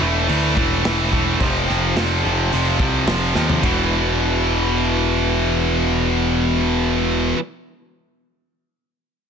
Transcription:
0.00 E1 A2 E3 A3
0.28 D2 A2 E3 A3, open hi-hat
0.55 E1 A2 E3 A3, kick
0.84 E1 A2 E3 A3, snare, open hi-hat
1.12 E1 A2 E3 A3, kick
1.39 F1 F2 C3 F3, kick, open hi-hat
1.67 F1 F2 C3 F3, snare
1.96 F1 F2 C3 F3, snare, open hi-hat
2.23 F1 F2 C3 F3
2.53 F1 F2 C3 F3, open hi-hat
2.79 C2 F2 C3 F3, kick
3.07 F1 F2 C3 F3, snare, open hi-hat
3.34 D#2 F2 C3 F3, snare
3.50 floor tom
3.62 E1 E2 B2, kick, crash
3.67 E3

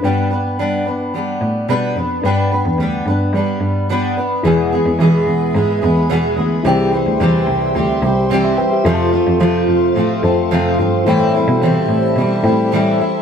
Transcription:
0.01 G2 G3 B3 D4 B4
0.05 B4 G5
0.31 B3 D4 B4
0.59 G3 B3 D4 B4
0.86 B3 D4 B4
1.14 G3 B3 D4 B4
1.41 A2
1.68 B2 G3 B3 D4 B4
1.96 F2 B3 D4 B4
2.22 G2 G3 B3 D4 B4
2.26 G5
2.52 B3 D4 B4
2.65 E2
2.79 D2 G3 B3 D4 B4
3.06 G2 B3 D4 B4
3.33 G3 B3 D4 B4
3.60 G2
3.89 G3 B3 D4 B4
4.17 B3 D4 B4
4.43 E2 B2 E3 G#3 B3 E4 G#4 B4 E5 B5
4.47 G#5
4.72 E3 G#3 B3 G#4
4.86 E2
4.99 E2 B2 E3 G#3 B3 G#4
5.27 E2
5.55 G#2 E3 G#3 B3 G#4
5.82 E2 E3 G#3 B3 G#4
6.09 E2 B2 E3 G#3 B3 G#4
6.37 D2 E3 G#3 B3 G#4
6.63 C2 C3 E3 G3 C4 E4 G4 C5 C6
6.67 G5
6.92 G3 C4 G4
7.06 D2
7.20 E2 C3 E3 G3 C4 G4
7.47 C2
7.74 D2 E3 G3 C4 G4
8.03 C2 G3 C4 G4
8.30 C3 E3 G3 C4 G4
8.44 E5 C6
8.57 G3 C4 G4 B4 G5
8.72 G4 E5
8.83 F2 C3 F3 A3 C4 F4 A4 C5 F5 G#5
8.94 A5
9.12 F3 A3 C4 F4
9.27 F2
9.40 F2 C3 F3 A3 C4 F4
9.68 F2
9.95 A2 F3 A3 C4 F4
10.22 F2 F3 A3 C4 F4 A4 C5 A5
10.51 F2 C3 F3 A3 C4 F4
10.78 G2 F3 A3 C4 F4
11.05 A2 E3 G3 C4 E4 G4 A4 C5 E5 A5
11.09 G5
11.34 G3 C4 E4
11.48 B2
11.61 A2 C3 E3 G3 C4 E4
11.89 A2
12.16 B2 E3 G3 C4 E4
12.43 A2 G3 C4 E4 A4 C5 G5
12.72 A2 E3 G3 C4 E4
12.99 G3 C4 E4

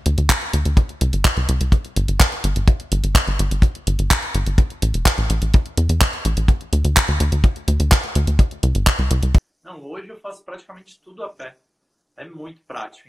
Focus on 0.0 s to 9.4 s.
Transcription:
0.06 D2, closed hi-hat
0.18 D2, closed hi-hat
0.29 kick, clap, closed hi-hat
0.42 closed hi-hat
0.53 D2, closed hi-hat
0.65 D2, closed hi-hat
0.77 kick, closed hi-hat
0.89 closed hi-hat
1.01 C2, closed hi-hat
1.13 G1, closed hi-hat
1.25 kick, clap, closed hi-hat
1.37 C2, closed hi-hat
1.49 C2, closed hi-hat
1.61 C2, closed hi-hat
1.72 kick, closed hi-hat
1.85 closed hi-hat
1.96 G1, closed hi-hat
2.08 G1, closed hi-hat
2.20 kick, clap, closed hi-hat
2.32 closed hi-hat
2.44 G1, closed hi-hat
2.56 G1, closed hi-hat
2.68 kick, closed hi-hat
2.80 closed hi-hat
2.92 G1, closed hi-hat
3.04 G1, closed hi-hat
3.15 kick, clap, closed hi-hat
3.27 G1, closed hi-hat
3.39 G1, closed hi-hat
3.51 G1, closed hi-hat
3.62 kick, closed hi-hat
3.75 closed hi-hat
3.87 G1, closed hi-hat
3.99 G1, closed hi-hat
4.11 kick, clap, closed hi-hat
4.23 closed hi-hat
4.35 G1, closed hi-hat
4.46 G1, closed hi-hat
4.58 kick, closed hi-hat
4.70 closed hi-hat
4.82 A1, closed hi-hat
4.94 E1, closed hi-hat
5.06 kick, clap, closed hi-hat
5.18 A1, closed hi-hat
5.30 A1, closed hi-hat
5.42 A1, closed hi-hat
5.54 kick, closed hi-hat
5.66 closed hi-hat
5.77 E2, closed hi-hat
5.89 E2, closed hi-hat
6.01 kick, clap, closed hi-hat
6.13 closed hi-hat
6.25 A1, closed hi-hat
6.37 A1, closed hi-hat
6.48 kick, closed hi-hat
6.61 closed hi-hat
6.73 D2, closed hi-hat
6.84 D2, closed hi-hat
6.97 kick, clap, closed hi-hat
7.08 D2, closed hi-hat
7.20 D2, closed hi-hat
7.32 D2, closed hi-hat
7.44 kick, closed hi-hat
7.56 closed hi-hat
7.68 D2, closed hi-hat
7.80 D2, closed hi-hat
7.92 kick, clap, closed hi-hat
8.04 closed hi-hat
8.15 D2, closed hi-hat
8.27 D2, closed hi-hat
8.39 kick, closed hi-hat
8.51 closed hi-hat
8.63 C2, closed hi-hat
8.75 G1, closed hi-hat
8.87 kick, clap, closed hi-hat
8.99 C2, closed hi-hat
9.11 C2, closed hi-hat
9.23 C2, closed hi-hat
9.35 kick, closed hi-hat

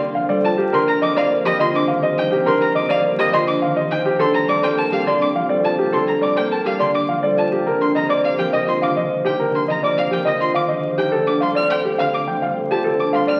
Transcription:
Already playing: C2 D3 F3 G3 A3 A#3
0.01 D4
0.15 F3 F5
0.29 G3 A4 D5
0.44 F4 A5
0.58 A#3 G4
0.72 C2 D3 D4 A#4 C6
0.87 G4 A#5
1.01 F3 D#5 D6
1.16 A#3 G4 D5 F5
1.31 A#4
1.45 F3 G4 D#5
1.59 D3 F4 D#5 C6
1.74 D4 D6
1.88 D#3 F5
2.02 F3 G4 D#5
2.18 D#4 G5
2.31 A#3 G4
2.46 D3 D4 A#4 C6
2.61 G4 A#5
2.75 F3 D#5 D6
2.89 A#3 G4 D5 F5
3.04 A#4
3.18 F3 G4 D#5
3.33 D3 F4 D#5 C6
3.47 D4 D6
3.62 D#3 F5
3.76 F3 G4 D#5
3.90 D#4 G5
4.05 A#3 G4
4.19 C2 D3 D4 A4 C6
4.34 A4 A#5
4.48 G3 D5 D6
4.62 A#3 A4 C5 G5
4.77 A#4 A5
4.91 G3 G4 F5
5.06 D3 G4 D5 C6
5.20 D4 D6
5.35 F3 F5
5.49 G3 A4 D5
5.63 F4 A5
5.78 A#3 G4
5.92 D3 D4 A4 C6
6.07 A4 A#5
6.21 G3 D5 D6
6.36 A#3 A4 C5 G5
6.50 A#4 A5
6.65 G3 G4 F5
6.79 D3 G4 D5 C6
6.94 D4 D6
7.09 F3 F5
7.23 G3 A4 D5
7.37 F4 A5
7.52 A#3 G4
7.66 C2 D3 A#4
7.80 D4 C6
7.95 F3 G4 D#5 A#5
8.09 A#3 D5 D6
8.24 G4 F5
8.38 F3 G4 A#4 G5
8.53 D3 D#5
8.67 F4 C6
8.81 D#3 D4 F5 D6
8.97 F3 D#5
9.10 G4
9.25 A#3 D#4 G4 G5
9.39 D3 A#4
9.53 D4 C6
9.68 F3 G4 D#5 A#5
9.83 A#3 D5 D6
9.97 G4 F5
10.11 F3 G4 A#4 G5
10.25 D3 D#5
10.41 F4 C6
10.54 D#3 D4 F5 D6
10.68 F3 D#5
10.84 G4
10.98 A#3 D#4 G4 G5
11.12 D2 D3 A4
11.27 D4 D6
11.41 G3 A4 F5 C6
11.55 C4 D5 F6
11.70 A4 G5
11.85 G3 G4 C5
11.98 D3 F5
12.13 G4 D6
12.27 F3 D4 G5
12.42 G3 F5
12.57 A4
12.71 C4 F4 G4 A5
12.84 D3 A4
12.99 D4 D6
13.13 G3 A4 F5 C6
13.27 C4 D5 F6

